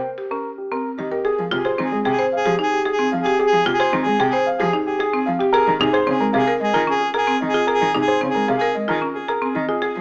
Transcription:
0.18 marimba G4
0.31 marimba C#4, grand piano A#4
0.58 grand piano G4
0.71 marimba C4, grand piano A#4
0.98 cello D#3, marimba G4, grand piano D#5
1.11 grand piano G4, marimba A#4
1.25 marimba G#4, grand piano G#4, soprano saxophone G#4
1.39 cello F3
1.51 cello C3, marimba F4, grand piano G4, soprano saxophone G#4
1.65 marimba G#4, grand piano C5
1.78 cello D#3, marimba C4, soprano saxophone G#4
1.92 cello G#3, grand piano G#4
2.05 cello C3, marimba G#4, soprano saxophone G#4, grand piano G5
2.19 marimba C5
2.32 grand piano F5
2.37 soprano saxophone G#4
2.46 cello F3, marimba G4, grand piano G#4
2.59 marimba D#4, soprano saxophone G#4
2.72 grand piano G4
2.85 grand piano G#4, marimba G#4
2.92 soprano saxophone G#4
2.99 marimba C4
3.12 cello F3, grand piano F5
3.20 soprano saxophone G#4
3.25 grand piano G4, marimba G4
3.39 grand piano G#4, marimba G#4
3.47 soprano saxophone G#4
3.52 cello F3
3.65 cello C3, marimba F4, grand piano G4
3.74 soprano saxophone G#4
3.80 marimba G#4, grand piano C5
3.93 cello D#3, marimba C4
4.01 soprano saxophone G#4
4.06 cello G#3, grand piano G#4
4.19 cello C3, marimba G#4, grand piano G5
4.29 soprano saxophone G#4, marimba C5
4.46 grand piano F5
4.57 cello F3, marimba G4, soprano saxophone G#4, grand piano G#4
4.73 marimba D#4
4.85 grand piano G4, soprano saxophone G#4
4.99 grand piano G#4, marimba G#4
5.12 marimba C4, soprano saxophone G#4
5.26 cello F3, grand piano F5
5.39 grand piano G4, marimba G4
5.53 soprano saxophone G#4, marimba G#4, grand piano A#4
5.67 cello D#3
5.80 cello C3, marimba D#4, grand piano G#4, soprano saxophone G#4
5.93 marimba G#4, grand piano C5
6.06 cello C#3, marimba C4, soprano saxophone G#4
6.20 cello G#3, grand piano A#4
6.33 cello C3, marimba G#4, soprano saxophone G#4, grand piano F5
6.47 marimba A#4
6.60 cello G#3, soprano saxophone G#4, grand piano D#5
6.74 cello D#3, marimba F4, grand piano A#4
6.87 marimba C#4, soprano saxophone G#4
7.00 grand piano G#4
7.14 marimba G#4, soprano saxophone G#4, grand piano A#4
7.27 marimba C4
7.41 cello D#3, grand piano D#5
7.47 soprano saxophone G#4
7.54 marimba F4, grand piano G#4
7.67 marimba G#4, grand piano A#4
7.73 soprano saxophone G#4
7.81 cello D#3
7.94 cello C3, marimba D#4, grand piano G#4
8.01 soprano saxophone G#4
8.08 marimba G#4, grand piano C5
8.21 cello C#3, marimba C4
8.29 soprano saxophone G#4
8.34 cello G#3, grand piano A#4
8.48 cello C3, marimba G#4, grand piano F5
8.56 soprano saxophone G#4
8.61 marimba A#4
8.75 cello G#3, grand piano D#5
8.85 cello D#3, marimba F4, soprano saxophone G#4, grand piano A#4
9.02 marimba C#4
9.13 soprano saxophone G#4, grand piano G#4
9.28 marimba G#4, grand piano A#4
9.40 marimba C4, soprano saxophone G#4
9.55 cello D#3, grand piano D#5
9.69 marimba F4, grand piano G#4
9.82 marimba G#4, soprano saxophone G#4, grand piano G#4
9.95 cello F3

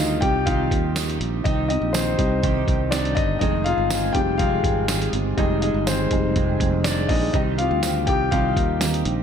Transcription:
Already playing: fingered electric bass D2, steel-string acoustic guitar D#3 C4, grand piano G3 C4 D#4 F4 D#5 F5
0.00 steel-string acoustic guitar D#4 G4
0.21 fingered electric bass C2, steel-string acoustic guitar C4 D#4 G4, grand piano G4 G5, kick, closed hi-hat
0.46 steel-string acoustic guitar C3 D#3 C4 D#4 G4, grand piano F4 F5, kick, closed hi-hat
0.71 fingered electric bass D#2, kick, closed hi-hat
0.96 steel-string acoustic guitar D#3 C4 D#4 G4, snare, closed hi-hat, tambourine
1.09 closed hi-hat
1.21 fingered electric bass A#1, closed hi-hat
1.44 fingered electric bass C2, steel-string acoustic guitar C3 D#3 C4 D#4 G4, grand piano D#4 D#5, kick, closed hi-hat
1.68 steel-string acoustic guitar C4 D#4 G4, grand piano D#4 D#5, closed hi-hat
1.82 fingered electric bass A#1
1.93 steel-string acoustic guitar D#3 C4 D#4 G4, grand piano C4 C5, snare, closed hi-hat, tambourine
2.18 fingered electric bass C2, grand piano G3 C4 D#4, steel-string acoustic guitar C4 D#4 G4, kick, closed hi-hat
2.42 steel-string acoustic guitar C3 D#3 C4 D#4 G4, kick, closed hi-hat
2.68 fingered electric bass C2, kick, closed hi-hat
2.91 steel-string acoustic guitar D#3 C4 D#4 G4, grand piano D4 D5, snare, closed hi-hat, tambourine
3.05 closed hi-hat
3.15 fingered electric bass G1, grand piano D#4 D#5, kick, closed hi-hat
3.39 fingered electric bass F1, steel-string acoustic guitar F2 C3 D#3 G#3 C4 G#4, grand piano D#4 D#5, kick, closed hi-hat
3.64 steel-string acoustic guitar D#3 G#3 C4 G#4, grand piano F4 F5, closed hi-hat
3.78 fingered electric bass G1
3.90 steel-string acoustic guitar D#3 G#3 C4 G#4, snare, closed hi-hat, tambourine
4.13 fingered electric bass F1, steel-string acoustic guitar D#3 G#3 C4 G#4, grand piano G3 G#3 D#4 G4 G5, kick, closed hi-hat
4.38 steel-string acoustic guitar F2 C3 D#3 G#3 C4 G#4, grand piano F4 F5, kick, closed hi-hat
4.64 fingered electric bass G#1, kick, closed hi-hat
4.88 steel-string acoustic guitar D#3 G#3 C4 G#4, snare, closed hi-hat, tambourine
5.02 closed hi-hat
5.12 fingered electric bass G1, steel-string acoustic guitar D#3 G#3 C4 G#4, closed hi-hat
5.37 fingered electric bass F1, steel-string acoustic guitar F2 C3 D#3 G#3 C4 G#4, grand piano G3 G#3 D#4 D#5, kick, closed hi-hat
5.62 steel-string acoustic guitar D#3 G#3 C4 G#4, grand piano D#4 D#5, closed hi-hat
5.74 fingered electric bass G1
5.86 steel-string acoustic guitar D#3 G#3 C4 G#4, grand piano C4 C5, snare, closed hi-hat, tambourine
6.11 fingered electric bass F1, steel-string acoustic guitar D#3 G#3 C4 G#4, grand piano G3 G#3 D#4, kick, closed hi-hat
6.36 steel-string acoustic guitar F2 C3 D#3 G#3 C4 G#4, kick, closed hi-hat
6.60 fingered electric bass F1, kick, closed hi-hat
6.84 steel-string acoustic guitar D#3 G#3 C4 G#4, grand piano D4 D5, snare, closed hi-hat, tambourine
7.08 fingered electric bass A#1, steel-string acoustic guitar D#3 G#3 C4 G#4, grand piano D#4 D#5, kick, snare, open hi-hat
7.33 fingered electric bass C2, steel-string acoustic guitar C3 D#3 C4 D#4 G4, grand piano G3 C4 D#4 D#5, kick, closed hi-hat
7.58 steel-string acoustic guitar C4 D#4 G4, grand piano F4 F5, closed hi-hat
7.71 fingered electric bass D2
7.83 steel-string acoustic guitar D#3 C4 D#4 G4, snare, closed hi-hat, tambourine
8.07 fingered electric bass C2, grand piano G4 G5, kick, closed hi-hat
8.31 steel-string acoustic guitar C3 D#3 C4 D#4 G4, grand piano G3 C4 D#4 F4 F5, kick, closed hi-hat
8.57 fingered electric bass D#2, kick, closed hi-hat
8.81 steel-string acoustic guitar D#3 C4 D#4 G4, snare, closed hi-hat, tambourine
8.94 closed hi-hat
9.05 fingered electric bass A#1, closed hi-hat

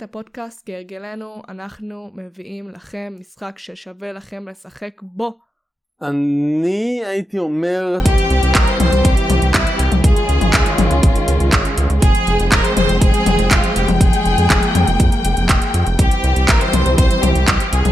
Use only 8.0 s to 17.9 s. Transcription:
Already playing: string section C4 G5
8.05 analog synth bass C2, string section E3 G3, violin section G4, kick, closed hi-hat
8.18 closed hi-hat
8.30 analog synth bass C2, closed hi-hat
8.43 analog synth bass C2, closed hi-hat
8.55 analog synth bass A#1, violin section A#4, kick, clap, closed hi-hat
8.68 violin section C5, closed hi-hat
8.80 analog synth bass C2, violin section C5, closed hi-hat, high tom
8.92 analog synth bass C2, closed hi-hat
9.05 analog synth bass C2, violin section G4, kick, closed hi-hat
9.17 closed hi-hat
9.30 analog synth bass C2, closed hi-hat, high tom
9.42 analog synth bass C2, closed hi-hat
9.54 analog synth bass C2, violin section E4, kick, clap, closed hi-hat
9.67 closed hi-hat
9.79 analog synth bass C2, violin section G4, closed hi-hat
9.92 analog synth bass C2, closed hi-hat, high tom
10.04 analog synth bass C#2, string section D#3 G#3 C#4 F4, violin section G#4, kick, closed hi-hat
10.16 closed hi-hat
10.29 analog synth bass C#2, closed hi-hat
10.41 analog synth bass G#1, closed hi-hat, high tom
10.54 analog synth bass C#2, kick, clap, closed hi-hat
10.66 closed hi-hat
10.78 analog synth bass G#1, closed hi-hat, high tom
10.91 analog synth bass C#2, closed hi-hat
11.03 analog synth bass G#1, kick, closed hi-hat
11.16 closed hi-hat
11.28 analog synth bass C#2, closed hi-hat
11.40 analog synth bass C#2, closed hi-hat
11.53 analog synth bass G#1, kick, clap, closed hi-hat
11.65 closed hi-hat
11.78 analog synth bass C#2, closed hi-hat
11.90 analog synth bass C#2, closed hi-hat
12.02 analog synth bass F1, string section F3 C4 G5, violin section G#4, kick, closed hi-hat
12.15 closed hi-hat
12.27 analog synth bass F1, closed hi-hat
12.40 analog synth bass F1, closed hi-hat
12.52 analog synth bass D#1, violin section A#4, kick, clap, closed hi-hat
12.64 violin section C5, closed hi-hat
12.76 analog synth bass F1, violin section C5, closed hi-hat, high tom
12.89 analog synth bass F1, closed hi-hat
13.01 analog synth bass F1, violin section G#4, kick, closed hi-hat
13.14 closed hi-hat
13.26 analog synth bass F1, closed hi-hat, high tom
13.39 analog synth bass F1, closed hi-hat
13.51 analog synth bass F1, violin section F4, kick, clap, closed hi-hat
13.64 closed hi-hat
13.76 analog synth bass F1, violin section G4, closed hi-hat
13.88 analog synth bass F1, closed hi-hat, high tom
14.00 analog synth bass F1, string section A#3, violin section G#4, kick, closed hi-hat
14.13 closed hi-hat
14.25 analog synth bass F1, closed hi-hat
14.38 analog synth bass F2, closed hi-hat
14.50 analog synth bass F1, kick, clap, closed hi-hat
14.63 closed hi-hat
14.75 analog synth bass F2, closed hi-hat, high tom
14.87 analog synth bass F1, closed hi-hat
15.00 analog synth bass F2, kick, closed hi-hat
15.12 closed hi-hat
15.25 analog synth bass F1, closed hi-hat
15.37 analog synth bass F1, closed hi-hat
15.49 analog synth bass F1, kick, clap, closed hi-hat
15.62 closed hi-hat
15.74 analog synth bass F2, closed hi-hat
15.86 analog synth bass F1, closed hi-hat
15.99 analog synth bass C2, string section E3 G3 C4, violin section G4, kick, closed hi-hat
16.11 closed hi-hat
16.24 analog synth bass C2, closed hi-hat
16.36 analog synth bass C2, closed hi-hat
16.49 analog synth bass A#1, violin section A#4, kick, clap, closed hi-hat
16.61 violin section C5, closed hi-hat
16.73 analog synth bass C2, closed hi-hat, high tom
16.86 analog synth bass C2, closed hi-hat
16.98 analog synth bass C2, violin section C5, kick, closed hi-hat
17.11 closed hi-hat
17.23 analog synth bass C2, violin section G4, closed hi-hat, high tom
17.35 analog synth bass C2, closed hi-hat
17.48 analog synth bass C2, kick, clap, closed hi-hat
17.60 closed hi-hat
17.73 analog synth bass C2, violin section G#4, closed hi-hat
17.85 analog synth bass C2, closed hi-hat, high tom

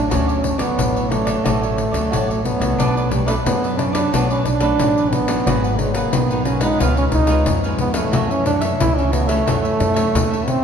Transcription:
0.10 upright bass D2, nylon-string guitar D3 F#3 A3 C#4, trombone C#4, cavaquinho F#4 A4 C#5 D5, pandeiro
0.27 cavaquinho A4 C#5 D5, pandeiro
0.42 muted cavaquinho stroke, pandeiro
0.58 upright bass D2, nylon-string guitar F#3 A3, trombone B3, cavaquinho A4 C#5 D5, pandeiro
0.77 upright bass A1, nylon-string guitar A2, pandeiro
0.95 cavaquinho A4 C#5 D5, pandeiro
1.10 nylon-string guitar F#3 A3 C#4, trombone A3, cavaquinho F#4 A4 C#5 D5, pandeiro
1.25 cavaquinho A4 C#5 D5, pandeiro
1.44 upright bass A1, nylon-string guitar D3 F#3 A3 C#4, cavaquinho F#4 A4 C#5 D5, pandeiro
1.62 cavaquinho A4 C#5 D5, pandeiro
1.76 muted cavaquinho stroke, pandeiro
1.91 upright bass D2, nylon-string guitar F#3 A3 C#4, cavaquinho A4 C#5 D5, pandeiro
2.11 upright bass A1, nylon-string guitar A2, cavaquinho F#4 A4 C#5 D5, pandeiro
2.28 cavaquinho A4 C#5 D5, pandeiro
2.44 nylon-string guitar F#3 A3 C#4, trombone B3, pandeiro
2.59 upright bass C2, cavaquinho A4 C#5 D5, pandeiro
2.78 upright bass B1, nylon-string guitar B2 F#3 A3 D4, cavaquinho D4 A4 B4 D5, pandeiro
2.96 cavaquinho A4 B4 D5, pandeiro
3.11 nylon-string guitar F#3 A3 D4, trombone G3, muted cavaquinho stroke, pandeiro
3.26 trombone A3, cavaquinho A4 B4 D5, pandeiro
3.46 upright bass F#2, nylon-string guitar F#2 F#3 A3 D4, trombone B3, pandeiro
3.63 cavaquinho A4 B4 D5, pandeiro
3.77 trombone C#4, cavaquinho D4 A4 B4 D5, pandeiro
3.93 trombone D4, cavaquinho A4 B4 D5, pandeiro
4.12 upright bass B1, nylon-string guitar B2 F#3 A3 D4, trombone B3, cavaquinho D4 A4 B4 D5, pandeiro
4.30 trombone C#4, cavaquinho A4 B4 D5, pandeiro
4.45 upright bass B1, trombone D4, muted cavaquinho stroke, pandeiro
4.60 nylon-string guitar F#3 A3 D4, cavaquinho A4 B4 D5, pandeiro
4.79 upright bass A1, nylon-string guitar F#2, pandeiro
4.97 cavaquinho A4 B4 D5, pandeiro
5.12 trombone B3, pandeiro
5.28 nylon-string guitar F#3 B3 D#4, cavaquinho A4 B4 D5, pandeiro
5.46 upright bass G#1, nylon-string guitar G#2, cavaquinho F#4 G#4 B4 F#5, pandeiro
5.64 cavaquinho G#4 B4 F#5, pandeiro
5.78 nylon-string guitar F#3 B3 D#4, trombone G#3, muted cavaquinho stroke, pandeiro
5.94 trombone A#3, cavaquinho G#4 B4 F#5, pandeiro
6.13 upright bass B1, nylon-string guitar D#3, trombone B3, pandeiro
6.30 nylon-string guitar F#3 B3 D#4, cavaquinho G#4 B4 F#5, pandeiro
6.45 trombone C#4, cavaquinho F#4 G#4 B4 F#5, pandeiro
6.60 nylon-string guitar G#3 B3 F4, trombone D#4, cavaquinho G#4 B4 F#5, pandeiro
6.79 upright bass C#2, nylon-string guitar C#3, trombone B3, cavaquinho F4 B4 C#5 F5, pandeiro
6.97 trombone C#4, cavaquinho B4 C#5 F5, pandeiro
7.12 upright bass C#2, trombone D#4, muted cavaquinho stroke, pandeiro
7.27 nylon-string guitar G#3 B3 F4, cavaquinho B4 C#5 F5, pandeiro
7.46 upright bass F2, nylon-string guitar G#2, pandeiro
7.64 nylon-string guitar G#3 B3 F4, cavaquinho B4 C#5 F5, pandeiro
7.79 trombone B3, pandeiro
7.94 nylon-string guitar E3 A3 C#4, trombone A3, cavaquinho B4 C#5 F5, pandeiro
8.12 upright bass F#2, nylon-string guitar F#2, cavaquinho F#4 A4 C#5 E5, pandeiro
8.30 trombone C#4, cavaquinho A4 C#5 E5, pandeiro
8.45 nylon-string guitar E3 A3 C#4, trombone D4, muted cavaquinho stroke, pandeiro
8.61 cavaquinho A4 C#5 E5, pandeiro
8.80 upright bass C#2, nylon-string guitar C#3 E3 A3 C#4, trombone E4, pandeiro
8.97 trombone C#4, cavaquinho A4 C#5 E5, pandeiro
9.12 trombone B3, cavaquinho F#4 A4 C#5 E5, pandeiro
9.28 nylon-string guitar E3 A3 C#4, trombone A3, cavaquinho A4 C#5 E5, pandeiro
9.46 upright bass F#2, nylon-string guitar F#2 E3 A3 C#4, cavaquinho F#4 A4 C#5 E5, pandeiro
9.64 cavaquinho A4 C#5 E5, pandeiro
9.79 upright bass F#2, muted cavaquinho stroke, pandeiro
9.94 nylon-string guitar A3 C#4, cavaquinho A4 C#5 E5, pandeiro
10.14 upright bass D#2, nylon-string guitar C#3, pandeiro
10.31 cavaquinho A4 C#5 E5, pandeiro
10.47 trombone C4, pandeiro

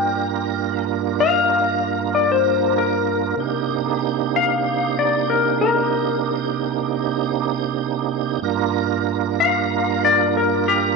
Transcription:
Already playing: tonewheel organ G2 A#3 D4 F4 A#4, electric slide guitar G5
1.20 electric slide guitar F5
2.15 electric slide guitar D5
2.32 electric slide guitar C5
2.78 electric slide guitar A#4
3.37 tonewheel organ C3 A#3 D4 D#4 G4
4.36 electric slide guitar F5
4.99 electric slide guitar D5
5.30 electric slide guitar A#4
5.61 electric slide guitar A#4
8.42 tonewheel organ G2 A#3 D4 F4 A#4
9.40 electric slide guitar F5
10.05 electric slide guitar D5
10.37 electric slide guitar A#4
10.68 electric slide guitar G4

